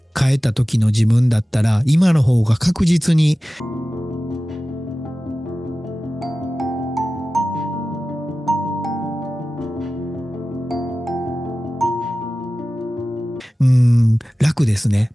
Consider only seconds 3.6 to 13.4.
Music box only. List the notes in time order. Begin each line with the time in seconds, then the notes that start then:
Already playing: C6
6.22 F5
6.60 G5
6.97 A5
7.35 A#5
8.48 A#5
8.84 G5
10.71 F5
11.07 G5
11.81 A#5